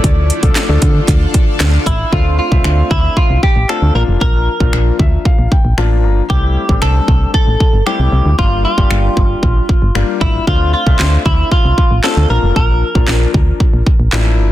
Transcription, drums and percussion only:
0.04 kick, closed hi-hat
0.30 closed hi-hat
0.43 kick, closed hi-hat
0.56 snare, clap, closed hi-hat
0.82 kick, closed hi-hat
1.08 kick, clap, closed hi-hat
1.34 kick, closed hi-hat
1.60 snare, clap, closed hi-hat
1.86 kick, closed hi-hat
2.13 kick
2.52 kick
2.64 finger snap
2.91 kick
3.17 kick
3.43 kick
3.69 finger snap
4.21 kick
4.60 kick
4.73 finger snap
4.99 kick
5.25 kick
5.52 kick
5.78 finger snap
6.30 kick
6.69 kick
6.82 finger snap
7.08 kick
7.34 kick
7.60 kick
7.87 finger snap
8.39 kick
8.78 kick
8.91 finger snap
9.17 kick
9.43 kick
9.69 kick
9.95 finger snap
10.21 kick
10.47 kick
10.87 kick
10.99 snare, clap
11.26 kick
11.52 kick
11.78 kick
12.04 snare, clap
12.56 kick
12.95 kick
13.08 snare, clap
13.34 kick
13.60 kick
13.87 kick
14.12 snare, clap

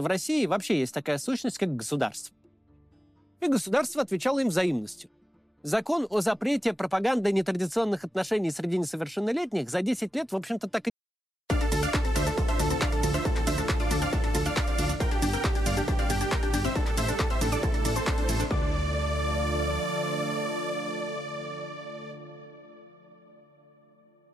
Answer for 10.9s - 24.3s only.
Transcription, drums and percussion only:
11.50 kick, closed hi-hat, shaker
11.61 closed hi-hat
11.72 open hi-hat, ride, shaker
11.83 closed hi-hat, shaker
11.94 kick, clap, closed hi-hat, shaker
12.05 closed hi-hat
12.16 open hi-hat, ride, shaker
12.27 closed hi-hat, shaker
12.38 kick, closed hi-hat, shaker
12.49 closed hi-hat
12.60 open hi-hat, ride, shaker
12.70 closed hi-hat, shaker
12.81 kick, clap, closed hi-hat, shaker
12.92 closed hi-hat
13.03 open hi-hat, ride, shaker
13.14 closed hi-hat, shaker
13.25 kick, closed hi-hat, shaker
13.36 clap, closed hi-hat
13.47 open hi-hat, ride, shaker
13.58 closed hi-hat, shaker
13.69 kick, clap, closed hi-hat, shaker
13.80 closed hi-hat
13.91 open hi-hat, ride, shaker
14.02 closed hi-hat, shaker
14.13 kick, closed hi-hat, shaker
14.24 closed hi-hat
14.35 open hi-hat, ride, shaker
14.46 closed hi-hat, shaker
14.56 kick, clap, closed hi-hat, shaker
14.68 closed hi-hat
14.78 open hi-hat, ride, shaker
14.89 closed hi-hat, shaker
15.00 kick, closed hi-hat, shaker
15.11 closed hi-hat
15.22 open hi-hat, ride, shaker
15.33 closed hi-hat, shaker
15.44 kick, clap, closed hi-hat, shaker
15.55 closed hi-hat
15.66 open hi-hat, ride, shaker
15.77 closed hi-hat, shaker
15.88 kick, closed hi-hat, shaker
15.99 closed hi-hat
16.10 open hi-hat, ride, shaker
16.21 closed hi-hat, shaker
16.32 kick, clap, closed hi-hat, shaker
16.43 closed hi-hat
16.54 open hi-hat, ride, shaker
16.65 closed hi-hat, shaker
16.75 kick, closed hi-hat, shaker
16.86 clap, closed hi-hat
16.97 open hi-hat, ride, shaker
17.08 closed hi-hat, shaker
17.19 kick, clap, closed hi-hat, shaker
17.30 closed hi-hat
17.41 open hi-hat, ride, shaker
17.52 closed hi-hat, shaker
17.63 kick, closed hi-hat, shaker
17.74 closed hi-hat
17.85 open hi-hat, ride, shaker
17.96 closed hi-hat, shaker
18.07 kick, clap, closed hi-hat, shaker
18.18 closed hi-hat
18.29 open hi-hat, ride, shaker
18.40 closed hi-hat, shaker
18.51 kick

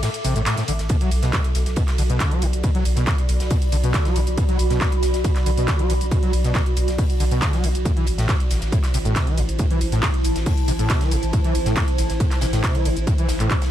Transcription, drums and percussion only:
0.03 snare, closed hi-hat, ride, shaker
0.14 closed hi-hat, shaker
0.25 open hi-hat, ride, shaker
0.36 closed hi-hat, shaker
0.46 snare, clap, closed hi-hat, ride, shaker
0.57 snare, closed hi-hat, shaker
0.68 open hi-hat, ride, shaker
0.79 snare, closed hi-hat, shaker
0.89 kick, closed hi-hat, ride, shaker
1.01 closed hi-hat
1.11 open hi-hat, ride, shaker
1.22 snare, closed hi-hat, shaker
1.33 kick, snare, clap, closed hi-hat, ride, shaker
1.44 closed hi-hat
1.54 snare, open hi-hat, ride, shaker
1.66 snare, closed hi-hat, shaker
1.76 kick, closed hi-hat, ride, shaker
1.88 snare, clap, closed hi-hat, shaker
1.98 open hi-hat, ride, shaker
2.10 closed hi-hat, shaker
2.20 kick, snare, clap, closed hi-hat, ride, shaker
2.31 closed hi-hat, ride
2.42 open hi-hat, ride, shaker
2.53 closed hi-hat, shaker
2.63 kick, closed hi-hat, ride, shaker
2.75 closed hi-hat
2.85 open hi-hat, ride, shaker
2.96 snare, closed hi-hat, shaker
3.07 kick, snare, clap, closed hi-hat, ride, shaker
3.18 closed hi-hat
3.29 open hi-hat, ride, shaker
3.40 snare, closed hi-hat, shaker
3.50 kick, closed hi-hat, open hi-hat, ride, shaker
3.62 closed hi-hat, shaker
3.72 open hi-hat, ride, shaker
3.84 closed hi-hat, shaker
3.94 kick, snare, clap, closed hi-hat, ride, shaker
4.05 snare, closed hi-hat
4.16 open hi-hat, ride, shaker
4.27 closed hi-hat, shaker
4.38 kick, closed hi-hat, ride, shaker
4.49 closed hi-hat
4.59 open hi-hat, ride, shaker
4.70 snare, closed hi-hat, shaker
4.81 kick, snare, clap, closed hi-hat, ride, shaker
4.92 closed hi-hat
5.03 snare, open hi-hat, ride, shaker
5.14 snare, closed hi-hat, shaker
5.24 kick, closed hi-hat, ride, shaker
5.36 snare, clap, closed hi-hat, shaker
5.46 open hi-hat, ride, shaker
5.58 closed hi-hat, shaker
5.68 kick, snare, clap, closed hi-hat, ride, shaker
5.79 closed hi-hat, ride
5.90 open hi-hat, ride, shaker
6.01 closed hi-hat, shaker
6.11 kick, closed hi-hat, ride, shaker
6.23 closed hi-hat
6.33 open hi-hat, ride, shaker
6.44 snare, closed hi-hat, shaker
6.54 kick, snare, clap, closed hi-hat, ride, shaker
6.66 closed hi-hat
6.77 open hi-hat, ride, shaker
6.88 snare, closed hi-hat, shaker
6.98 kick, closed hi-hat, open hi-hat, ride, shaker
7.10 closed hi-hat, shaker
7.20 open hi-hat, ride, shaker
7.31 closed hi-hat, shaker
7.42 kick, snare, clap, closed hi-hat, ride, shaker
7.53 snare, closed hi-hat
7.64 open hi-hat, ride, shaker
7.75 closed hi-hat, shaker
7.85 kick, closed hi-hat, ride, shaker
7.97 closed hi-hat
8.06 open hi-hat, ride, shaker
8.18 snare, closed hi-hat, shaker
8.29 kick, snare, clap, closed hi-hat, ride, shaker
8.40 closed hi-hat
8.50 snare, open hi-hat, ride, shaker
8.61 snare, closed hi-hat, shaker
8.72 kick, closed hi-hat, ride, shaker
8.84 snare, clap, closed hi-hat, shaker
8.94 open hi-hat, ride, shaker
9.05 closed hi-hat, shaker
9.16 kick, snare, clap, closed hi-hat, ride, shaker
9.27 closed hi-hat, ride
9.38 open hi-hat, ride, shaker
9.49 closed hi-hat, shaker
9.59 kick, closed hi-hat, ride, shaker
9.71 closed hi-hat
9.81 open hi-hat, ride, shaker
9.92 snare, closed hi-hat, shaker
10.03 kick, snare, clap, closed hi-hat, ride, shaker
10.14 closed hi-hat
10.24 open hi-hat, ride, shaker
10.36 snare, closed hi-hat, shaker
10.46 kick, closed hi-hat, open hi-hat, ride, shaker
10.57 closed hi-hat, shaker
10.68 open hi-hat, ride, shaker
10.79 closed hi-hat, shaker
10.90 kick, snare, clap, closed hi-hat, ride, shaker
11.01 snare, closed hi-hat
11.11 open hi-hat, ride, shaker
11.23 closed hi-hat, shaker
11.33 kick, closed hi-hat, ride, shaker
11.44 closed hi-hat
11.55 open hi-hat, ride, shaker
11.66 snare, closed hi-hat, shaker
11.76 kick, snare, clap, closed hi-hat, ride, shaker
11.88 closed hi-hat
11.98 snare, open hi-hat, ride, shaker
12.10 snare, closed hi-hat, shaker
12.20 kick, closed hi-hat, ride, shaker
12.31 snare, clap, closed hi-hat, shaker
12.41 snare, open hi-hat, ride, shaker
12.53 snare, closed hi-hat, ride, shaker
12.64 kick, snare, clap, closed hi-hat, ride, shaker
12.75 closed hi-hat, ride
12.85 open hi-hat, ride, shaker
12.97 closed hi-hat, shaker
13.07 kick, closed hi-hat, ride, shaker
13.18 closed hi-hat, shaker
13.29 snare, open hi-hat, ride, shaker
13.40 clap, closed hi-hat, ride, shaker
13.50 kick, clap, closed hi-hat, ride, shaker
13.62 snare, closed hi-hat, ride, shaker

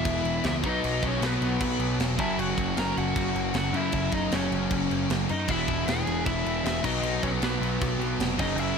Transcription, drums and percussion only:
0.05 kick, crash
0.25 crash
0.44 snare, crash
0.64 kick, crash
0.84 crash
1.03 kick, crash
1.22 snare, crash
1.42 crash
1.61 kick, crash
1.80 crash
2.00 snare, crash
2.19 kick, crash
2.39 crash
2.58 kick, crash
2.77 snare, crash
2.97 crash
3.16 kick, crash
3.36 crash
3.54 snare, crash
3.74 crash
3.92 kick, crash
4.12 kick, crash
4.32 snare, crash
4.52 crash
4.71 kick, crash
4.91 crash
5.10 snare, crash
5.29 crash
5.48 kick, crash
5.68 kick, crash
5.88 snare, crash
6.07 crash
6.26 kick, crash
6.46 crash
6.66 snare, crash
6.84 kick, crash
7.03 crash
7.23 kick, crash
7.42 snare, crash
7.63 crash
7.82 kick, crash
8.01 crash
8.20 snare, crash
8.39 kick, crash
8.58 crash

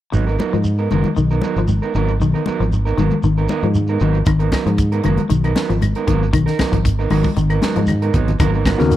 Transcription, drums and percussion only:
0.13 high conga, shekere
0.28 shekere
0.39 high conga, shekere
0.53 shekere
0.64 high conga, shekere
0.78 shekere
0.91 high conga, shekere
1.04 high conga, shekere
1.17 high conga, shekere
1.31 shekere
1.41 high conga, shekere
1.57 shekere
1.68 high conga, shekere
1.83 shekere
1.95 shekere
2.08 shekere
2.20 high conga, shekere
2.35 shekere
2.46 high conga, shekere
2.61 shekere
2.71 high conga, shekere
2.87 shekere
2.98 high conga, shekere
3.11 high conga, shekere
3.23 high conga, shekere
3.38 shekere
3.48 high conga, shekere
3.62 shekere
3.75 high conga, shekere
3.88 shekere
4.00 shekere
4.14 shekere
4.26 kick, closed hi-hat, high conga, claves, shekere
4.40 closed hi-hat, shekere
4.52 kick, snare, closed hi-hat, high conga, claves, shekere
4.66 closed hi-hat, shekere
4.78 kick, closed hi-hat, high conga, shekere
4.92 closed hi-hat, shekere
5.04 closed hi-hat, high conga, claves, shekere
5.17 closed hi-hat, high conga, shekere
5.30 closed hi-hat, high conga, shekere
5.44 closed hi-hat, claves, shekere
5.56 snare, closed hi-hat, high conga, shekere
5.70 closed hi-hat, shekere
5.82 closed hi-hat, high conga, claves, shekere
5.95 closed hi-hat, shekere
6.08 kick, closed hi-hat, shekere
6.23 shekere
6.33 kick, closed hi-hat, high conga, claves, shekere
6.48 snare, closed hi-hat, shekere
6.59 kick, snare, closed hi-hat, high conga, claves, shekere
6.73 kick, closed hi-hat, shekere
6.85 kick, closed hi-hat, high conga, shekere
7.00 shekere
7.10 open hi-hat, high conga, claves, shekere
7.24 kick, high conga, shekere
7.37 closed hi-hat, high conga, shekere
7.50 closed hi-hat, claves, shekere
7.62 snare, closed hi-hat, high conga, shekere
7.76 closed hi-hat, high conga, shekere
7.87 closed hi-hat, low conga, claves, shekere
8.02 closed hi-hat, shekere
8.14 kick, closed hi-hat, low conga, shekere
8.28 closed hi-hat, low conga, shekere
8.40 kick, closed hi-hat, high conga, low conga, claves, shekere
8.54 shekere
8.65 kick, snare, closed hi-hat, high conga, claves, shekere
8.79 snare, closed hi-hat, shekere
8.91 closed hi-hat, high conga, shekere

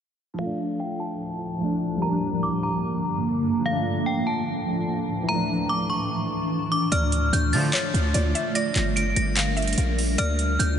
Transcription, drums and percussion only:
6.92 closed hi-hat
7.12 closed hi-hat
7.33 closed hi-hat
7.53 open hi-hat
7.73 clap, closed hi-hat
7.95 closed hi-hat
8.14 closed hi-hat
8.35 closed hi-hat
8.55 closed hi-hat
8.76 clap, closed hi-hat
8.97 closed hi-hat
9.16 closed hi-hat
9.36 clap, closed hi-hat
9.57 closed hi-hat
9.62 closed hi-hat
9.68 closed hi-hat
9.73 closed hi-hat
9.78 closed hi-hat
9.99 open hi-hat
10.19 closed hi-hat
10.39 closed hi-hat
10.60 closed hi-hat

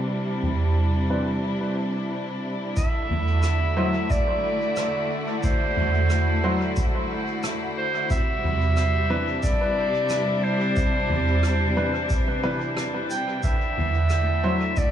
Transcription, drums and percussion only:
0.43 mid tom
2.77 kick, shaker
3.10 mid tom
3.43 cross-stick, shaker
4.10 kick, shaker
4.77 cross-stick, shaker
5.44 kick, shaker
5.77 mid tom
6.10 cross-stick, shaker
6.77 kick, shaker
7.44 cross-stick, shaker
8.10 kick, shaker
8.44 mid tom
8.77 cross-stick, shaker
9.43 kick, shaker
10.10 cross-stick, shaker
10.77 kick, shaker
11.10 mid tom
11.43 cross-stick, shaker
12.10 kick, shaker
12.77 cross-stick, shaker
13.10 shaker
13.43 kick, shaker
13.78 mid tom
14.10 cross-stick, shaker
14.77 kick, shaker

